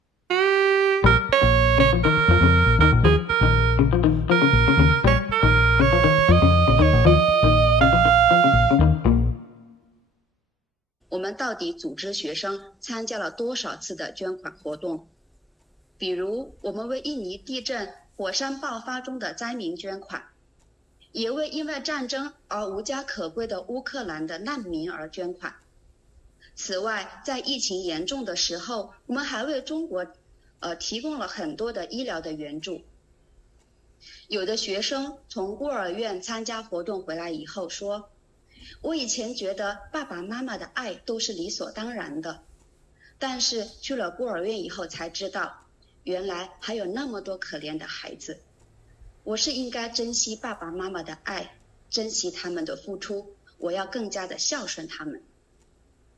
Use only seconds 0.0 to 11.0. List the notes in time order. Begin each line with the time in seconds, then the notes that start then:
0.30 G4
1.04 A#1 G3 A#4
1.29 C#5, muted fingered electric bass stroke
1.41 A#1, muted clean electric guitar stroke
1.78 C#3 C#5
1.93 F3
2.04 D#3 A#4
2.17 muted fingered electric bass stroke
2.28 F2 F3
2.41 F2 C#3
2.66 A#1
2.79 D#2 D#3 A#4
2.92 A#1
3.03 D#2 F3 G#4
3.29 A#4, muted fingered electric bass stroke
3.41 A#1 D#3
3.79 C#3
3.93 F3
4.04 D#3
4.30 F3 A#4
4.42 C#3
4.53 A#1
4.68 C#3
4.77 D#2 C#3
5.04 A#1 G3 C#5
5.29 A#4, muted fingered electric bass stroke
5.43 A#1 D#3
5.80 C#3 C#5
5.93 F3
6.04 D#3
6.18 muted fingered electric bass stroke
6.28 F2 F3 D#5
6.42 F2 C#3
6.68 A#1 C#3
6.79 D#2 D#3 C#5
6.93 A#1
7.05 D#2 F3 D#5
7.28 muted fingered electric bass stroke
7.43 A#1 D#3
7.81 C#3 F5
7.93 F3
8.05 muted clean electric guitar stroke
8.31 F3
8.44 C#3
8.53 A#1
8.66 muted fingered electric bass stroke
8.71 C#3
8.79 D#2 D#3
9.05 A#1 A#2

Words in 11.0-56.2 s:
我们到底组织学生参加了多少次的捐款活动？比如，我们为印尼地震、火山爆发中的灾民捐款，也为因为战争而无家可归的乌克兰的难民而捐款。此外，在疫情严重的时候，我们还为中国，呃，提供了很多的医疗的援助。有的学生从孤儿院参加活动回来以后说。我以前觉得爸爸妈妈的爱都是理所当然的，但是去了孤儿院以后才知道，原来还有那么多可怜的孩子。我是应该珍惜爸爸妈妈的爱，珍惜他们的付出，我要更加的孝顺他们。